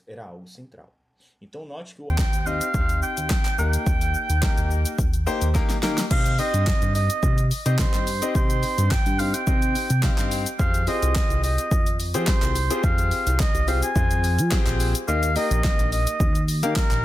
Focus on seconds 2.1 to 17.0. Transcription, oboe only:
2.10 2.40 G5 loud
2.40 2.48 G5 medium
2.46 3.02 F5 loud
3.02 3.55 G5 loud
3.59 5.23 G5 loud
6.11 6.40 F5 loud
6.39 6.94 D#5 loud
6.95 7.47 D#5 loud
7.79 8.31 C5 medium
8.35 8.93 C5 loud
8.91 9.21 G5 loud
9.19 9.36 F5 loud
9.34 10.18 G5 loud
10.60 10.89 F5 loud
10.88 11.43 D#5 loud
11.44 11.96 D#5 loud
12.28 12.80 C5 medium
12.84 13.41 F5 loud
13.40 13.69 D#5 medium
13.68 13.82 F5 loud
13.83 14.63 G#5 loud
15.08 15.38 F5 loud
15.36 15.92 D#5 loud
15.92 16.44 D#5 loud
16.76 17.05 A#4 medium

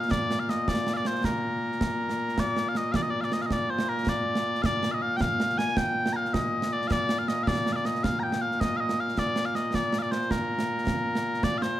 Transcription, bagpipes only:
0.00 11.80 A#2 medium
0.00 11.80 A#3 medium
0.00 0.11 F5 loud
0.11 0.40 D5 loud
0.40 0.50 F5 medium
0.50 0.68 D#5 medium
0.68 0.94 D5 medium
0.94 1.07 D5 medium
0.94 0.97 F5 medium
1.07 1.25 C5 medium
1.25 2.40 A#4 medium
2.40 2.68 D5 loud
2.68 2.77 F5 medium
2.77 2.92 D#5 loud
2.92 3.02 D5 loud
2.92 2.96 F5 loud
3.02 3.10 D#5 medium
3.10 3.21 D5 medium
3.21 3.33 D5 medium
3.21 3.24 F5 medium
3.33 3.42 D#5 medium
3.42 3.46 F5 medium
3.46 3.52 D#5 medium
3.52 3.70 D5 medium
3.70 3.89 C5 medium
3.89 4.09 A#4 loud
4.09 4.62 D5 medium
4.62 4.91 D5 loud
4.62 4.66 F5 loud
4.91 5.02 D#5 medium
4.91 4.94 F5 medium
5.02 5.17 F5 loud
5.17 5.21 G5 loud
5.21 5.58 F5 loud
5.58 5.77 G#5 loud
5.77 6.13 G5 loud
6.13 6.27 F5 loud
6.13 6.16 A#5 loud
6.27 6.34 F5 medium
6.34 6.73 D#5 loud
6.73 6.88 D5 medium
6.88 6.92 F5 loud
6.92 7.19 D5 loud
7.19 7.28 F5 medium
7.28 7.43 D#5 loud
7.43 7.48 F5 medium
7.48 7.73 D5 medium
7.73 7.85 D5 medium
7.73 7.76 F5 medium
7.85 8.03 D#5 medium
8.03 8.20 F5 loud
8.20 8.42 G5 loud
8.20 8.23 A#5 loud
8.41 8.61 F5 medium
8.61 8.77 D#5 loud
8.77 9.00 D#5 loud
8.77 8.80 F5 loud
9.00 9.19 F5 loud
9.19 9.45 D5 loud
9.45 9.55 F5 medium
9.55 9.75 D#5 medium
9.75 9.99 D5 medium
9.99 10.11 D5 medium
9.99 10.02 F5 medium
10.11 10.31 C5 medium
10.31 11.44 A#4 medium
11.44 11.58 D5 loud
11.58 11.62 F5 medium
11.62 11.80 C5 medium

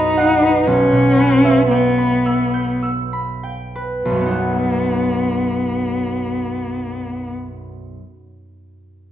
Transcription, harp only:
0.00 0.66 B1 soft
0.00 0.70 F#2 soft
0.00 0.41 B4 soft
0.00 0.70 D#5 soft
0.00 0.16 F#5 soft
0.00 1.97 B5 soft
0.00 0.71 D#6 soft
0.00 0.71 F#6 soft
0.17 0.71 F#5 soft
0.42 1.17 B4 soft
0.67 4.04 B1 soft
0.92 4.11 B2 soft
1.18 3.74 B4 soft
1.45 4.11 E5 soft
1.71 3.42 G5 soft
1.98 3.12 B5 soft
2.26 2.81 E6 soft
2.54 4.11 G6 soft
2.83 4.11 E6 soft
3.13 7.03 B5 soft
3.43 4.10 G5 soft
3.75 7.58 B4 soft
4.05 7.95 B1 soft
4.10 8.00 F#2 soft
4.16 7.85 F#3 soft
4.21 7.45 B3 soft
4.26 7.51 D#4 soft
4.31 7.56 F#4 soft

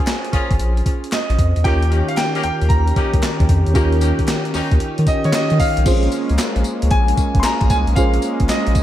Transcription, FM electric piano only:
0.00 1.61 C#4 medium
0.00 1.61 F4 medium
0.00 1.61 G#4 medium
0.00 1.62 C5 medium
1.64 3.71 C#4 medium
1.64 3.72 F4 medium
1.64 3.72 G4 medium
1.64 3.72 A#4 medium
3.74 5.81 C#4 medium
3.74 5.82 F4 medium
3.74 5.82 G4 medium
3.74 5.83 A#4 medium
5.85 5.94 C4 medium
5.85 7.92 F4 medium
5.85 7.93 G#4 medium
5.85 7.93 C5 medium
5.91 7.95 C#4 medium
7.96 8.82 C#4 medium
7.96 8.82 F4 medium
7.96 8.82 G#4 medium
7.96 8.82 C5 medium

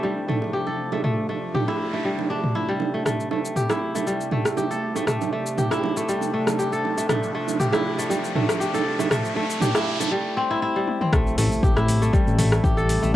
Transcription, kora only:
0.00 2.04 G3 medium
0.00 0.28 A3 medium
0.00 1.23 E4 medium
0.00 0.53 G4 medium
0.28 0.92 A3 medium
0.53 1.54 G4 medium
0.67 1.98 A4 medium
0.92 1.03 A3 medium
1.04 1.29 A3 medium
1.29 1.93 A3 medium
1.54 2.96 G4 medium
1.68 2.55 E4 medium
1.93 2.93 A3 medium
2.05 2.67 G3 medium
2.30 3.98 D4 medium
2.55 3.69 E4 medium
2.69 3.11 G3 medium
2.94 3.05 A3 medium
3.05 3.31 A3 medium
3.31 3.94 A3 medium
3.56 4.57 G4 medium
3.70 5.26 E4 loud
3.95 4.32 A3 medium
4.07 6.07 G3 medium
4.32 4.95 A3 medium
4.57 5.58 G4 medium
4.71 6.02 A4 medium
4.96 5.07 A3 medium
5.07 5.32 A3 medium
5.33 5.96 A3 medium
5.58 6.59 G4 medium
5.72 7.28 E4 loud
5.97 6.33 A3 medium
6.09 7.14 G3 medium
6.33 6.97 A3 medium
6.59 7.59 G4 medium
6.72 8.04 A4 medium
6.98 7.09 A3 medium
7.09 7.34 A3 medium
7.35 7.98 A3 medium
7.60 8.60 G4 medium
7.73 9.30 E4 loud
7.98 8.35 A3 medium
8.10 10.10 G3 medium
8.35 8.99 A3 medium
8.60 9.61 G4 medium
8.74 10.06 A4 medium
9.00 9.11 A3 medium
9.11 9.36 A3 medium
9.36 10.00 A3 medium
9.61 11.03 G4 medium
9.75 10.50 E4 loud
10.00 11.13 A3 medium
10.12 10.75 G3 medium
10.37 11.01 C4 loud
10.51 10.62 E4 loud
10.62 11.76 E4 loud
10.76 11.18 G3 medium
11.01 12.81 C4 medium
11.13 11.38 A3 medium
11.38 12.01 A3 medium
11.63 12.63 G4 medium
11.76 13.15 E4 loud
12.02 12.38 A3 medium
12.13 13.15 G3 medium
12.38 13.02 A3 medium
12.64 13.15 G4 medium
12.77 13.15 A4 medium
13.02 13.14 A3 medium

